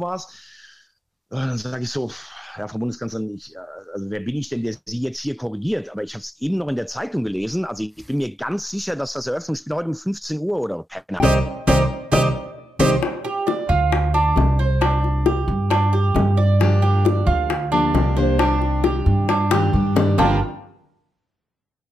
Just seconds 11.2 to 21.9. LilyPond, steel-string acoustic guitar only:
\new Staff \with { instrumentName = "Steel-string acoustic guitar" } { \time 4/4 \key g \minor \tempo 4 = 134 <ees g c'>8 r8 <ees g c'>8 r8 <ees g c'>8 r4 <ees g c'>8 | r1 | r1 | <d f bes d' g'>2 r8 <f bes d' g'>8 <f bes d' g'>8 <f bes d' g'>8 |
<c ees g d' g'>2 r8 <ees g d' g'>8 <ees g d' g'>8 <ees g d' g'>8 | <g, d f bes d' g'>8 r2. r8 | }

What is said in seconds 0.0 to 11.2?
war es. Dann sage ich so, ja, Frau Bundeskanzlerin, ich, äh, also wer bin ich denn, der Sie jetzt hier korrigiert? Aber ich habe es eben noch in der Zeitung gelesen. Also ich bin mir ganz sicher, dass das Eröffnungsspiel heute um 15 Uhr oder keine